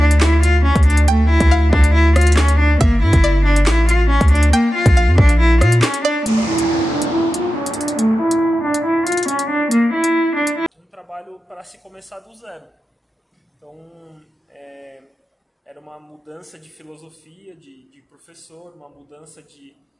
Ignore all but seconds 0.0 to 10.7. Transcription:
Already playing: D2 D5
0.00 D4
0.11 closed hi-hat
0.21 E4, snare, clap
0.43 F4, closed hi-hat
0.65 C#4
0.76 D2, kick, closed hi-hat
0.83 D4, closed hi-hat
0.90 closed hi-hat
0.97 closed hi-hat
1.08 A3 G5, closed hi-hat
1.30 E4
1.40 D2, kick, closed hi-hat
1.51 F5
1.73 D2 D4, kick
1.84 closed hi-hat
1.94 E4
2.16 F4, cross-stick, closed hi-hat
2.21 closed hi-hat
2.27 closed hi-hat
2.32 closed hi-hat
2.37 C#4, snare, clap, closed hi-hat
2.48 closed hi-hat
2.59 D4
2.81 G1 A#3 E5, kick, closed hi-hat
3.02 G2 E4
3.13 G1, kick, closed hi-hat
3.24 D5
3.45 D4
3.56 closed hi-hat
3.66 A1 E4, snare, clap
3.89 F4, closed hi-hat
4.10 C#4
4.21 D2, kick, closed hi-hat
4.28 D4, closed hi-hat
4.35 closed hi-hat
4.43 closed hi-hat
4.53 A#3 G5, closed hi-hat
4.75 F4
4.86 A#1, kick, closed hi-hat
4.97 F5
5.07 F2
5.18 A#1 D4, kick, cross-stick
5.29 closed hi-hat
5.40 E4
5.61 A#2 F4, cross-stick, closed hi-hat
5.72 closed hi-hat
5.82 C#4, snare, clap, closed hi-hat
5.94 closed hi-hat
6.05 D4 D5
6.26 A3, closed hi-hat, downlifter
6.48 E4
6.58 closed hi-hat
6.91 D4
7.02 closed hi-hat
7.12 E4
7.34 F4, closed hi-hat
7.56 C#4
7.66 closed hi-hat
7.74 D4, closed hi-hat
7.81 closed hi-hat
7.88 closed hi-hat
7.99 A3, closed hi-hat
8.20 E4
8.31 closed hi-hat
8.63 D4
8.74 closed hi-hat
8.85 E4
9.07 F4, closed hi-hat
9.12 closed hi-hat
9.17 closed hi-hat
9.23 closed hi-hat
9.28 C#4, closed hi-hat
9.39 closed hi-hat
9.50 D4
9.71 A#3, closed hi-hat
9.93 E4
10.04 closed hi-hat
10.36 D4
10.47 closed hi-hat
10.58 E4

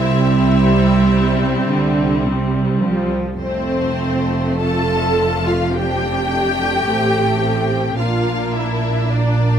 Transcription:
Already playing: C2
0.00 C3 G3 C4 E4 E5
1.69 D3
2.25 C3
2.81 F3
3.38 F1 F2 A3 C4 C5
4.61 F4 A4 A5
5.46 F4 F5
5.73 C4 D4 G4 G5
6.31 A3
6.87 A1 A2 C4
7.43 C4
7.97 A#1 A#2 A#3 D4 F4 F5
8.54 E4 E5
9.10 A#3 D4 D5

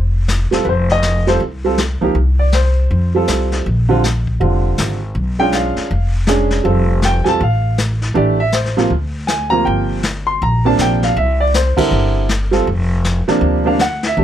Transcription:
Already playing: F1
0.28 snare, hi-hat pedal
0.51 E1 G3 C4 F4 A4, snare
0.65 F1 B4, brush sweep
0.69 C5
0.89 D#5, snare
1.02 snare, hi-hat pedal
1.27 G3 C4 F4 A4 C5, snare
1.40 C2, brush sweep
1.65 G3 C4 F4 A4
1.78 snare, hi-hat pedal
2.01 C#2 F3 A#3 D#4 G4
2.15 C2, brush sweep
2.39 D5
2.52 C5, snare, hi-hat pedal
2.90 F2, brush sweep
3.15 G3 C4 F4 A4
3.27 C2, snare, hi-hat pedal
3.52 snare
3.66 A#1, brush sweep
3.89 D3 G3 C4 F4
4.04 snare, hi-hat pedal
4.27 kick
4.40 F1 D3 G3 C4 F4, brush sweep
4.78 G#1, snare, hi-hat pedal
5.15 B1, brush sweep
5.39 G#3 C#4 D4 F4 G5
5.52 F5, snare, hi-hat pedal
5.76 muted upright bass stroke, snare
5.89 F1, brush sweep
6.27 G#3 C#4 D4 G#4, snare, hi-hat pedal
6.50 snare
6.64 F1 G3 C4 F4 A4, brush sweep
7.02 G5, snare, hi-hat pedal
7.24 E1 G3 C4 F4 A4 G#5, snare
7.29 A5
7.39 A1 F5, brush sweep
7.78 snare, hi-hat pedal
8.02 snare
8.14 A1 E3 A3 D4 G4 D5, brush sweep
8.40 E5
8.52 C5, snare, hi-hat pedal
8.65 snare
8.77 C3 F3 A#3 F4, snare
8.90 D2, brush sweep
9.27 G#5, snare, hi-hat pedal
9.50 C3 F3 A#3 F4 A#5
9.65 G1 G5, brush sweep
10.03 snare, hi-hat pedal
10.27 C6
10.41 A#1 A#5, brush sweep
10.65 C3 F3 A#3 D4 A5
10.78 A#1 G5, snare, hi-hat pedal
11.02 F5, snare
11.16 C2 E5, brush sweep
11.40 D5
11.54 C5, snare, hi-hat pedal
11.77 D3 G3 C4 E4 A#4, muted upright bass stroke, kick, ride
11.91 G1, brush sweep
12.29 snare, hi-hat pedal
12.51 G3 C4 F4 A4, snare
12.67 F1, brush sweep
13.04 snare, hi-hat pedal
13.28 C3 F3 A#3 D4, muted upright bass stroke, snare
13.41 D2, brush sweep
13.65 C3 F3 A#3 D4 F5
13.79 F#5, snare, hi-hat pedal
14.03 E5, snare
14.17 C2 E3 A3 D4 G4, brush sweep

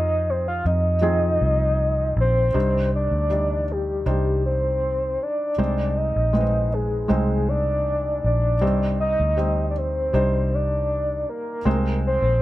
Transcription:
Already playing: F2 C3 F3 C4 D#4 G#4 D#5
0.30 C5
0.48 F5
0.65 F2 D#5
1.02 F3 C4 D#4 G#4
1.41 C2
2.16 A#1 C5
2.54 C2 G2 G3 D4 D#4 C5
2.95 D5
3.11 D2
3.30 G3 D4 D#4 D5
3.72 G4
4.06 C2 G3 D4 D#4 G4 C5
4.46 C5
5.22 D5
5.58 C2 C3 G#3 C4 D#4 C5
5.97 D#5
6.16 A#1
6.33 G#3 C4 D#4 B4
6.41 C5
6.74 G#4
7.08 C2 G#3 C4 D#4 G#4 C5
7.48 D5
8.24 A#1 D5
8.61 C2 G2 G3 C4 D#4 C5
9.00 D#5
9.20 D2
9.37 G3 C4 D#4 C5
9.70 D5
9.77 C5
10.13 C2 G3 D4 D#4 C5
10.54 D5
11.30 A#4
11.65 C2 C3 G#3 C4 D#4 C5
12.07 C5
12.22 A#1

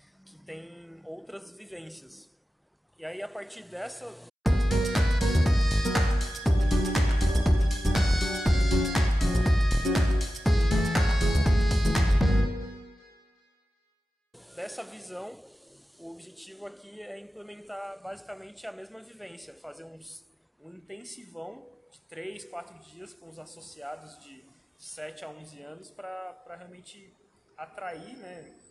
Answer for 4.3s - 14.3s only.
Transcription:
4.46 G#1 F#3 B3 G#4 A#4 G#6, kick, closed hi-hat, tambourine, shaker
4.60 closed hi-hat, shaker
4.71 G#1 F#3 B3 A#4, open hi-hat, tambourine
4.85 closed hi-hat, shaker
4.96 B4, kick, snare, clap, closed hi-hat, tambourine, shaker
5.11 shaker
5.21 G#1 F#3 B3 A#4 C#5, open hi-hat, tambourine
5.35 D#2, closed hi-hat, shaker
5.46 D#5, kick, closed hi-hat, tambourine, shaker
5.61 shaker
5.71 G#1, open hi-hat, tambourine
5.85 F#3 B3 A#4, closed hi-hat, shaker
5.96 kick, snare, clap, closed hi-hat, open hi-hat, shaker
6.11 shaker
6.21 open hi-hat, tambourine
6.35 closed hi-hat, shaker
6.46 F#3 D4 G4, kick, closed hi-hat, tambourine, shaker
6.60 snare, shaker
6.71 E1 F#3 D4 G4, open hi-hat, tambourine
6.85 snare, closed hi-hat, shaker
6.96 kick, snare, clap, closed hi-hat, tambourine, shaker
7.10 clap, shaker
7.21 E1 F#3 D4 G4, open hi-hat, tambourine
7.35 B1, closed hi-hat, shaker
7.46 E1 F#3 D4 G4, kick, closed hi-hat, tambourine, shaker
7.60 snare, shaker
7.71 open hi-hat, tambourine
7.85 E1 F#3 D4 G4, closed hi-hat, shaker
7.96 F#5, kick, snare, clap, closed hi-hat, tambourine, shaker
8.10 E1, shaker
8.21 F#3 D4 G4, open hi-hat, tambourine
8.35 closed hi-hat, shaker
8.46 D#1 F3 C#4 F#4 F5, kick, closed hi-hat, tambourine, shaker
8.60 closed hi-hat, shaker
8.71 D#1 F3 C#4 F#4, open hi-hat, tambourine
8.85 closed hi-hat, shaker
8.96 C#5, kick, snare, clap, closed hi-hat, tambourine, shaker
9.11 shaker
9.21 D#1 F3 C#4 F#4 D#5, open hi-hat, tambourine
9.35 A#1, closed hi-hat, shaker
9.46 kick, closed hi-hat, tambourine, shaker
9.61 shaker
9.71 D#1, open hi-hat, tambourine
9.85 F3 C#4 F#4, closed hi-hat, shaker
9.96 kick, snare, clap, closed hi-hat, open hi-hat, shaker
10.11 shaker
10.21 open hi-hat, tambourine
10.35 closed hi-hat, shaker
10.46 E3 A3 G#4, kick, closed hi-hat, tambourine, shaker
10.60 snare, shaker
10.71 F#1 E3 A3 G#4 A4, open hi-hat, tambourine
10.85 snare, closed hi-hat, shaker
10.96 C#5, kick, snare, clap, closed hi-hat, tambourine, shaker
11.10 clap, shaker
11.21 F#1 E3 A3 G#4, open hi-hat, tambourine
11.35 C#2, closed hi-hat, shaker
11.46 F#1 E3 A3 G#4, kick, closed hi-hat, tambourine, shaker
11.60 snare, shaker
11.71 kick, open hi-hat, tambourine
11.85 F#1 E3 A3 G#4, closed hi-hat, shaker
11.96 kick, snare, clap, closed hi-hat, tambourine, shaker
12.10 F#1, shaker
12.20 G#1 F#3 B3 G#4 A#4, kick

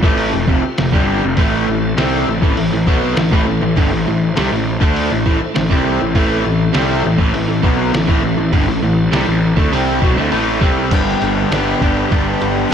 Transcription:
Already playing: C4 F4
0.03 A1 A2 E3 A3, kick
0.18 open hi-hat
0.33 F1 F2 C3
0.48 F1 F2 C3, kick
0.64 muted overdriven electric guitar stroke, muted picked electric bass stroke
0.78 F1 F2 C3, snare, open hi-hat
0.93 G1 G2 D3 G3, kick
1.23 F1 F2 C3
1.37 A1 A2 E3 A3 C4 A4 E5, kick, open hi-hat
1.67 A1 A2 E3
1.97 C2 C3 G3 C4, snare, open hi-hat
2.27 A1 A2 E3
2.42 A1 A2 E3, kick
2.57 A1 A2 E3, open hi-hat
2.72 A1 A2 E3
2.87 B1 B2 F#3 B3, kick
3.17 A1 A2 E3, snare, open hi-hat
3.32 A1 A2 E3, kick
3.46 A1 A2 E3
3.61 A1 A2 E3
3.76 G1 G2 D3 A4 C5 E5, kick, open hi-hat
3.90 A1 A2 E3
4.05 A1 A2 E3
4.36 C2 C3 G3, snare, open hi-hat
4.51 A1 A2 E3
4.80 D2 D3 A3 D4, kick
4.96 open hi-hat
5.11 A1 A2 E3
5.26 A1 A2 E3, kick
5.41 muted overdriven electric guitar stroke, muted picked electric bass stroke
5.55 A1 A2 E3, snare, open hi-hat
5.70 C2 C3 G3 C4, kick
6.01 A1 A2 E3
6.15 A1 A2 E3 A3 C4 A4 E5, kick, open hi-hat
6.45 A1 A2 E3
6.74 C2 C3 G3 C4, snare, open hi-hat
7.05 A1 A2 E3
7.18 A1 A2 E3, kick
7.34 A1 A2 E3, open hi-hat
7.49 A1 A2 E3
7.64 B1 B2 F#3 B3, kick
7.93 A1 A2 E3, snare, open hi-hat
8.08 A1 A2 E3, kick
8.22 A1 A2 E3
8.38 A1 A2 E3
8.53 G1 G2 D3 C4 E4 A4, kick, open hi-hat
8.67 A1 A2 E3
8.81 A1 A2 E3
9.12 C2 C3 G3, snare, open hi-hat
9.27 A1 A2 E3
9.57 D2 D3 A3, kick
9.73 C2 C3 G3 C4, open hi-hat
10.02 B1 B2 F#3, kick
10.16 D2 D3 A3
10.32 A1 A2 E3 A3, open hi-hat
10.61 C2 C3 G3 C4, kick
10.91 G1 G2 D3 G3 B3 D4 G4 B4, kick, closed hi-hat, crash
11.22 G1 D4 G4 B4, closed hi-hat
11.51 G1 G2 D3 G3 B3 D4 G4 B4, snare, closed hi-hat
11.80 G1 G2 D3 G3 B3 D4 G4, kick, closed hi-hat
12.10 G1 G2 D3 G3 B3 D4 G4, kick, closed hi-hat
12.40 G1 D4 G4 B4, closed hi-hat
12.68 G3 D4

